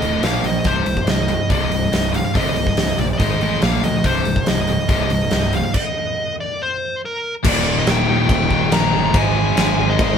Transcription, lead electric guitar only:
0.00 0.24 D#5 medium
0.24 0.45 F5 medium
0.46 0.67 D#5 medium
0.67 1.10 C5 medium
1.10 1.48 D#5 medium
1.52 2.11 D#5 medium
2.16 2.36 F5 medium
2.37 3.00 D#5 medium
3.01 3.06 D5 medium
3.13 3.18 D5 medium
3.18 3.63 D#5 medium
3.63 3.84 F5 medium
3.85 4.06 D#5 medium
4.06 4.49 C5 medium
4.48 4.87 D#5 medium
4.90 5.54 D#5 medium
5.55 5.74 F5 medium
5.75 6.34 D#5 medium
6.40 6.61 D5 medium
6.62 7.00 C5 medium
7.05 7.33 A#4 medium
7.49 7.79 D5 loud
7.79 7.89 D#5 loud
7.89 8.31 G5 medium
8.33 8.75 G5 medium
8.73 9.04 A#5 loud
9.06 9.16 A#5 medium
9.17 9.45 G#5 loud
9.47 9.90 G#5 loud
9.90 10.17 D#5 medium

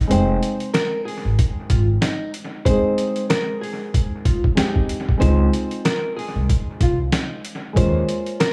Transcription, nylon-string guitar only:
0.11 0.70 C5 loud
0.74 1.03 A#4 medium
1.05 1.34 G#4 medium
1.70 1.87 F4 medium
2.01 2.30 D#4 medium
2.65 3.25 C5 loud
3.30 3.58 A#4 medium
3.61 3.90 G#4 medium
4.25 4.42 F4 medium
4.57 4.86 D#4 medium
5.20 5.80 C5 loud
5.85 6.14 A#4 medium
6.16 6.45 G#4 medium
6.82 6.98 F4 medium
7.12 7.41 D#4 medium
7.77 8.37 C5 loud
8.40 8.53 A#4 medium

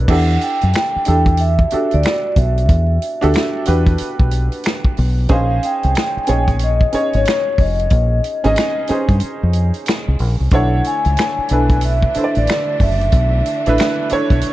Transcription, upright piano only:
0.00 0.08 D4 medium
0.00 0.09 E4 medium
0.00 0.10 A4 medium
0.00 0.10 A#4 medium
0.00 0.10 D5 medium
0.08 0.86 D4 loud
0.08 0.86 E4 medium
0.08 0.86 G4 medium
0.08 0.87 A4 loud
1.06 1.60 D4 medium
1.06 1.60 E4 medium
1.06 1.61 G4 medium
1.06 1.61 A4 medium
1.72 2.72 D4 medium
1.72 2.72 F#4 medium
1.72 2.73 G4 medium
1.72 2.73 A4 medium
3.21 3.58 D4 loud
3.21 3.58 F#4 medium
3.21 3.59 G4 medium
3.21 3.59 A4 loud
3.66 4.67 D4 medium
3.66 4.67 F#4 medium
3.66 4.68 G4 medium
3.66 4.68 B4 medium
5.29 6.07 C#4 medium
5.29 6.07 D#4 medium
5.29 6.08 G#4 medium
5.29 6.08 C5 loud
6.27 6.81 C#4 medium
6.27 6.82 D#4 medium
6.27 6.82 G#4 medium
6.27 6.82 C#5 medium
6.93 7.93 C#4 medium
6.93 7.94 D#4 medium
6.93 7.94 G#4 medium
6.93 7.94 C#5 medium
8.44 8.80 C#4 loud
8.44 8.80 D#4 medium
8.44 8.81 G#4 medium
8.44 8.81 D#5 loud
8.89 9.89 C#4 medium
8.89 9.90 D#4 medium
8.89 9.90 G#4 medium
8.89 9.90 C5 medium
10.53 11.30 D4 loud
10.53 11.30 E4 medium
10.53 11.30 A4 medium
10.53 11.30 C#5 loud
11.51 12.04 D4 medium
11.51 12.04 E4 medium
11.51 12.05 A4 medium
11.51 12.05 B4 medium
12.15 13.16 D4 medium
12.15 13.16 E4 medium
12.15 13.16 A4 medium
12.15 12.24 C5 medium
12.24 13.20 D5 medium
13.67 14.02 D4 loud
13.67 14.03 E4 loud
13.67 14.03 A4 medium
13.67 14.04 B4 loud
14.11 14.53 D4 medium
14.11 14.53 E4 medium
14.11 14.53 A4 medium
14.11 14.53 C#5 loud

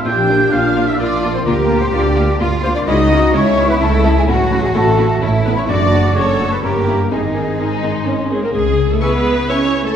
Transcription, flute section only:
0.05 0.51 G6 loud
0.51 0.87 F6 medium
0.88 1.00 E6 medium
0.99 1.34 D6 medium
1.36 1.41 C6 medium
1.46 1.80 A#5 loud
1.83 1.88 C6 medium
1.93 2.39 D6 medium
2.64 2.69 C6 loud
2.77 2.82 D6 medium
2.87 3.33 D#6 loud
3.35 3.69 C#6 loud
3.71 3.75 B5 loud
3.81 4.16 A5 loud
4.17 4.22 G#5 medium
4.28 4.62 F#5 loud
4.65 4.69 G#5 medium
4.75 5.21 A5 loud
5.45 5.56 B5 loud
5.58 5.69 C#6 medium
5.69 6.15 D6 loud
6.16 6.52 C#6 loud
6.52 6.58 B5 medium
6.63 7.10 A#5 medium
7.11 8.28 G#5 medium
9.02 9.11 C#6 medium
9.50 9.58 C#6 medium

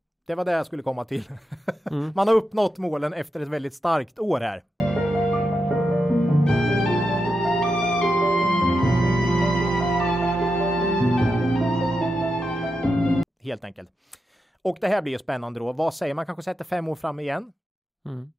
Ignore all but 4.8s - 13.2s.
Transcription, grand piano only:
4.80 6.44 D2 medium
4.80 6.10 A#3 medium
4.80 6.49 F4 medium
4.80 5.07 D5 medium
4.96 5.25 A#4 medium
5.15 5.44 F5 medium
5.33 5.62 D6 medium
5.52 5.81 F5 medium
5.71 6.00 A#4 medium
5.91 6.20 D5 medium
6.10 6.40 A#3 medium
6.28 6.47 D3 medium
6.48 8.77 A#1 medium
6.68 6.99 G3 medium
6.88 7.19 F4 medium
7.09 7.38 D5 medium
7.26 7.56 G4 medium
7.45 7.75 F5 medium
7.64 7.94 D6 medium
7.82 8.13 F5 medium
8.03 8.33 G4 medium
8.21 8.53 D5 medium
8.42 8.73 G3 medium
8.61 8.81 F2 medium
8.82 11.15 B1 medium
9.02 9.33 G3 medium
9.22 9.53 F4 medium
9.41 9.72 D5 medium
9.60 9.92 G4 medium
9.81 10.12 F5 medium
10.01 10.32 D6 medium
10.22 10.53 F5 medium
10.41 10.72 G4 medium
10.60 10.91 D5 medium
10.81 11.11 G3 medium
11.00 11.19 B2 medium
11.21 12.80 A#1 medium
11.40 11.72 C4 medium
11.61 11.92 E4 medium
11.81 12.13 C5 medium
12.01 12.33 E4 medium
12.22 12.54 E5 medium
12.42 12.75 C6 medium
12.63 12.83 E5 soft
12.83 13.23 A1 medium
13.05 13.23 C4 soft

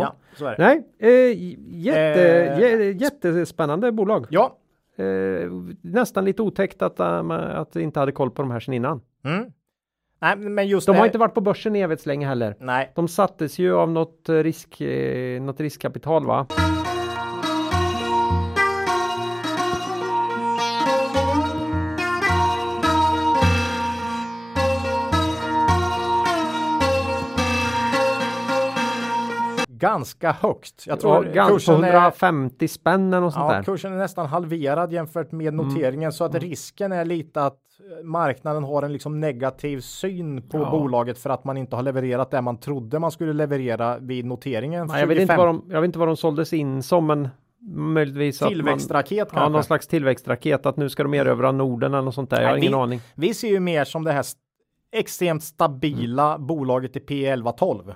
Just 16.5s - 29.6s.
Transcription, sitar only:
16.57 16.84 D#4 medium
16.84 17.42 F4 medium
17.43 17.71 D#4 medium
17.71 18.61 F4 medium
18.00 18.28 A#4 soft
18.56 18.84 G4 medium
18.86 19.43 F4 medium
19.43 19.57 D#4 medium
19.57 20.39 F4 medium
20.01 20.28 A#4 soft
20.30 20.56 A#4 soft
20.58 20.80 A#3 medium
20.58 20.85 A#4 soft
20.79 20.85 D#4 medium
20.86 21.13 C4 medium
21.14 21.42 C4 medium
21.14 21.42 A#4 soft
21.42 22.03 D#4 medium
21.98 22.21 F4 medium
22.22 22.27 G4 medium
22.26 22.82 F4 medium
22.26 22.55 A#4 soft
22.83 23.34 D#4 medium
22.83 23.12 A#4 soft
23.13 23.40 A#4 soft
23.34 23.42 C4 soft
23.41 24.23 A#3 medium
23.70 23.97 A#4 soft
24.56 25.12 C4 medium
24.84 25.10 A#4 soft
25.12 25.68 D#4 medium
25.42 25.67 A#4 soft
25.68 26.25 F4 medium
25.97 26.23 A#4 soft
26.25 26.80 D#4 medium
26.53 26.79 A#4 soft
26.80 27.38 C4 medium
27.38 27.95 A#3 medium
27.64 27.91 A#4 soft
27.92 28.21 C4 medium
28.20 28.49 A#3 medium
28.48 28.77 C4 medium
28.76 29.28 A#3 medium
29.02 29.28 A#4 soft
29.30 29.57 A#4 soft
29.57 29.64 A#3 medium

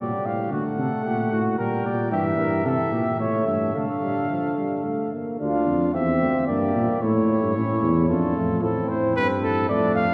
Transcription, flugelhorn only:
0.00 0.51 G4 medium
0.52 0.64 F#4 medium
0.79 1.04 A4 medium
1.05 1.31 G4 medium
1.32 1.57 F#4 medium
1.58 1.85 A#4 medium
1.86 2.11 D5 medium
2.12 2.24 G4 medium
2.39 2.67 A#4 medium
2.65 2.93 A4 medium
2.92 3.19 G4 medium
3.20 3.46 C#5 medium
3.47 3.74 E5 medium
3.75 5.11 A4 medium
5.41 5.96 F4 medium
5.94 6.48 G4 medium
6.49 7.03 G4 medium
7.02 7.55 E4 medium
7.56 8.08 E4 medium
8.09 8.62 F4 medium
8.63 9.70 E4 medium
9.69 10.13 D4 medium

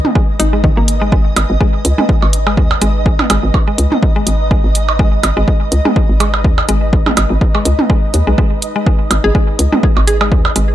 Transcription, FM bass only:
0.40 0.69 G#1 medium
0.77 1.30 G#1 medium
1.36 1.45 G#1 loud
1.50 1.57 G#1 loud
1.85 1.93 C#2 loud
2.23 2.59 G#1 loud
2.57 2.74 D#2 medium
2.82 3.24 G#1 medium
3.30 3.38 G#1 loud
3.43 3.50 G#1 loud
3.78 3.87 C#2 loud
4.27 4.56 G#1 medium
4.64 5.17 G#1 medium
5.23 5.32 G#1 loud
5.37 5.44 G#1 loud
5.72 5.80 C#2 loud
6.09 6.46 G#1 medium
6.44 6.61 D#2 medium
6.69 7.11 G#1 medium
7.17 7.26 G#1 loud
7.30 7.37 G#1 loud
7.65 7.74 C#2 loud
8.14 8.22 D#2 medium
8.27 8.34 B1 medium
9.11 9.19 G#1 loud
9.24 9.31 G#1 loud
9.59 9.67 C#2 loud
9.97 10.33 G#1 medium
10.32 10.48 D#2 medium
10.56 10.74 G#1 medium

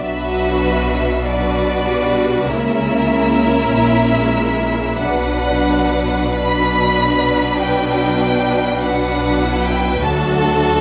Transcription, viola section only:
0.00 1.21 F#3 soft
0.00 1.21 D4 soft
1.24 1.85 F#3 soft
1.24 2.45 D4 soft
1.86 2.47 G3 soft
2.46 4.14 A#3 soft
2.46 4.98 C#4 soft
4.14 4.97 G#3 soft
4.98 6.32 F#3 soft
4.98 6.32 D4 soft
6.35 8.78 F#3 soft
6.35 8.78 D4 soft
8.81 9.99 F#3 soft
8.81 10.00 D4 soft
10.01 10.81 F#3 soft
10.01 10.81 D4 soft

